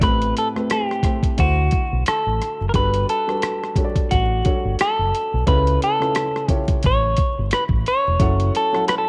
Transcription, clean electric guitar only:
0.03 B4
0.38 A4
0.72 G4
1.40 F#4
2.08 A4
2.69 A#4
2.76 B4
3.10 A4
4.11 F#4
4.81 A4
5.48 B4
5.84 A4
6.52 G4
6.86 C#5
7.54 B4
7.88 C#5
8.57 A4
8.88 B4
8.98 A4

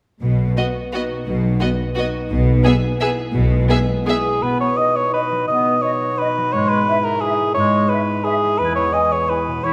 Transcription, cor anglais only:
4.06 G#4
4.43 B4
4.60 C#5
4.77 D#5
4.96 C#5
5.14 B4
5.48 D#5
5.82 C#5
6.18 B4
6.52 C#5
6.69 B4
7.05 A#4
7.21 G#4
7.54 C#5
7.89 B4
8.24 G#4
8.59 B4
8.75 C#5
8.93 D#5
9.12 C#5
9.29 B4
9.64 C#5

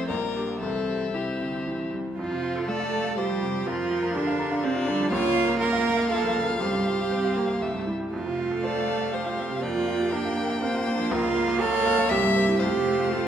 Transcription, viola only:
Already playing: C4
0.09 A#3
0.61 C4
1.14 C4
2.18 F3
2.68 A3
3.18 G3
3.68 F3
4.16 D3
4.64 C3
4.88 D3
5.12 A#3
6.61 G3
7.11 C4
7.36 A#3
7.61 A3
7.87 G3
8.13 A3
9.63 A#3
12.61 A3

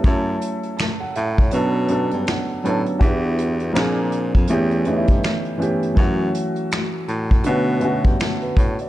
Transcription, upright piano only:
0.03 F#3 A3 C#4 E4
0.08 A4
0.77 A5
1.00 F#5
1.16 E5
1.39 C#5
1.52 F#3 B3 C#4 D4
1.56 A4
1.88 F#3 B3 C#4 D4
1.92 A4
2.28 F#5
2.64 F#3 B3 C#4 D4 A5
2.68 A4
2.99 B3 D4 E4 F#4
3.03 G4
3.72 F3 A#3 C4 D4
3.77 G#4
4.48 E3 A3 B3 C#4
4.52 G4
4.85 E3 A3 B3 C#4
4.90 D#4
4.96 E4
5.58 E3 A3 B3 C#4
5.62 G4
5.95 E3 F#3 A3 C#4
5.99 F#4
7.44 D3 A3 B3 C#4
7.48 F#4
7.80 D3 A3 B3 C#4
7.84 F#4
8.22 A4
8.42 B4
8.57 C#5
8.81 D5

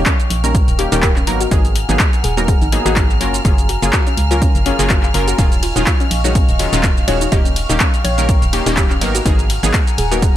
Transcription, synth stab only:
0.44 D#3 G3 A#3 C#4 A#4
0.79 D#3 G3 A#3 C#4 G4
0.92 D#3 G3 A#3 C#4 G4
1.27 F#3 A#3 B3 D#4 A#4
1.51 F#3 A#3 B3 D#4 G#4
1.89 F#3 A#3 B3 D#4 G#4
2.37 F#3 A#3 B3 D#4 A#4
2.72 F#3 A#3 B3 D#4 G#4
2.86 F#3 A#3 B3 D#4 G#4
3.21 F#3 A#3 C#4 F4 A#4
3.45 F#3 A#3 C#4 F4 G#4
3.82 F#3 A#3 C#4 F4 G#4
4.31 F#3 A#3 C#4 F4 A#4
4.66 F#3 A#3 C#4 F4 G#4
4.79 F#3 A#3 C#4 F4 G#4
5.14 F#3 A#3 C#4 F4 A#4
5.38 D#3 F#3 G#3 C#4 F4
5.76 D#3 F#3 G#3 C#4 F4
6.24 D#3 F#3 G#3 C#4 F#4
6.59 D#3 F#3 G#3 C#4 F4
6.73 D#3 F#3 G#3 C#4 F4
7.08 D#3 F#3 G#3 C#4 F#4
7.32 D#3 G3 A#3 C#4 G4
7.69 D#3 G3 A#3 C#4 G4
8.18 D#3 G3 A#3 C#4 A#4
8.53 D#3 G3 A#3 C#4 G4
8.66 D#3 G3 A#3 C#4 G4
9.01 F#3 A#3 B3 D#4 A#4
9.25 F#3 A#3 B3 D#4 G#4
9.63 F#3 A#3 B3 D#4 G#4
10.11 F#3 A#3 B3 D#4 A#4

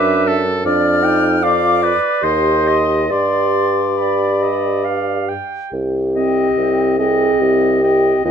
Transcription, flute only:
Already playing: D6
0.65 F6
1.43 D6
2.23 C6
3.09 C6
3.97 B5
6.15 G5
6.98 G5
7.82 G5
8.24 G5

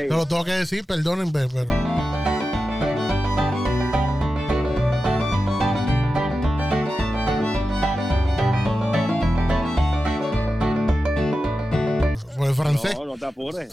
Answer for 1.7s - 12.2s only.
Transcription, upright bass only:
1.97 D2
2.53 A1
3.09 G1
3.65 B1
3.93 C#2
4.21 D2
4.48 C#2
4.76 B1
5.04 A1
5.31 G1
5.59 A1
5.88 B1
6.15 C#2
6.44 D2
6.99 A1
7.54 G1
8.10 C#2
8.38 B1
8.66 A1
9.21 E1
9.77 D2
10.33 A1
10.88 D2
11.44 A1
11.99 D2

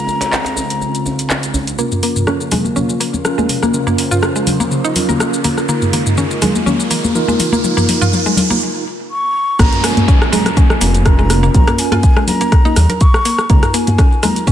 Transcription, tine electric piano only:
Already playing: C#3 D#4 F4 A#4
1.79 C#4 F4 A#4
3.25 C#4 F4 A#4
3.74 C#4 F4 A#4
4.96 C#4 F4 A#4
5.69 D#4 F4 A#4
7.15 D#4 F4 A#4
7.64 D#4 F4 A#4
9.59 C#4 F4 A#4
11.06 C#4 F4 A#4
11.54 C#4 F4 A#4
13.50 D#4 F4 A#4

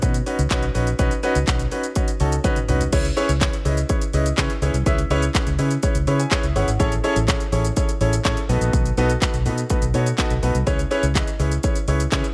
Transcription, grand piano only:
0.02 C#4 D#4 F#4 B4
0.26 C#4 D#4 F#4 B4
0.51 C#4 D#4 F#4 B4
0.74 C#4 D#4 F#4 B4
0.99 C#4 D#4 F#4 B4
1.23 C#4 D#4 F#4 B4
1.47 C#4 D#4 F#4 B4
1.72 C#4 D#4 F#4 B4
1.96 C#4 D#4 F#4 B4
2.20 C#4 D#4 F#4 A4
2.44 C#4 D#4 F#4 B4
2.69 C#4 D#4 F#4 B4
2.93 C#4 E4 G#4 B4 C#5
3.17 C#4 E4 G#4 B4 C#5
3.41 C#4 E4 G#4 B4 C#5
3.65 C#4 E4 G#4 B4 D#5
3.89 C#4 E4 G#4 B4 C#5
4.14 C#4 E4 G#4 B4 D#5
4.38 C#4 E4 G#4 B4 C#5
4.62 C#4 E4 G#4 B4 C#5
4.86 C#4 E4 G#4 B4 E5
5.11 C#4 E4 G#4 B4 C#5
5.35 C#4 E4 G#4 B4 C#5
5.58 C#4 E4 G#4 B4 C#5
5.83 C#4 E4 G#4 B4 C#5
6.07 C#4 E4 G#4 B4 C#5 B5
6.20 G#5
6.31 C#4 E4 G#4 B4 C#5 E5
6.56 C#4 E4 G#4 B4 C#5 F#5
6.80 C#4 E4 G#4 A4 C#5
7.04 C#4 E4 G#4 A4 C#5
7.28 C#4 E4 G#4 A4 C#5
7.52 C#4 E4 G#4 A4 C#5
7.76 C#4 E4 G#4 A4 C#5
8.01 C#4 E4 G#4 A4 C#5
8.25 C#4 E4 G#4 A4 C#5
8.49 B3 D#4 F#4 A4 B4
8.98 B3 D#4 F#4 A4 B4
9.22 B3 D#4 F#4 A4 B4
9.46 B3 D#4 F#4 A4 B4
9.70 B3 D#4 F#4 A4 B4
9.94 B3 D#4 F#4 A4 C#5
10.18 B3 D#4 F#4 A4 B4
10.43 B3 D#4 F#4 A4 B4
10.67 C#4 E4 G#4 B4 C#5
10.91 C#4 E4 G#4 B4 C#5
11.15 C#4 E4 G#4 B4 D#5
11.39 C#4 E4 G#4 B4 C#5
11.64 C#4 E4 G#4 B4 C#5
11.88 C#4 E4 G#4 B4 C#5
12.12 C#4 E4 G#4 B4 C#5

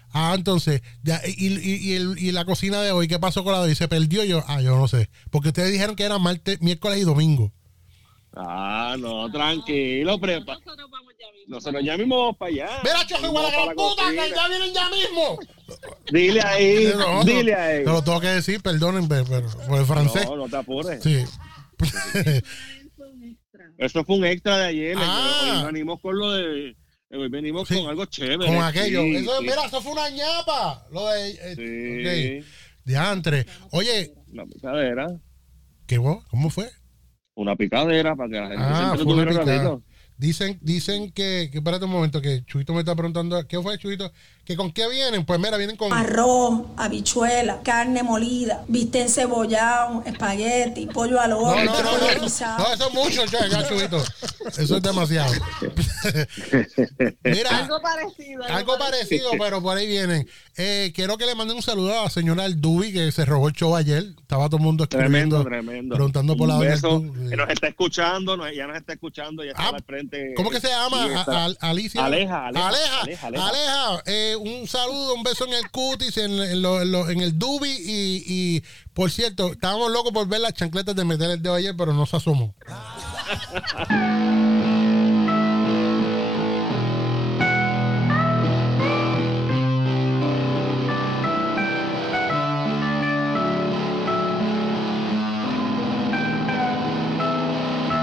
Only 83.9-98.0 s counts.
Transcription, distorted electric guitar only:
83.91 A2 E3 A3
84.60 A2 E3 A3
85.65 A2 E3 A3
86.00 A2 E3 A3
86.34 E3 A3
86.69 E2 B2 E3
87.40 E2 B2 E3
88.44 E2 B2 E3
88.79 E2 B2 E3
89.15 B2 E3
89.50 C3
89.85 G3
90.21 D4
90.55 E3
90.90 G3
91.26 E3
91.60 G3
91.94 E4
92.30 D3
92.65 A3
93.00 D4
93.35 F#3
93.71 A3
94.05 F#3
94.39 A3
94.74 E4
95.08 A2
95.44 C4
95.78 B3
96.14 E3
96.48 C4
96.84 E3
97.19 C4
97.54 E4
97.88 E2

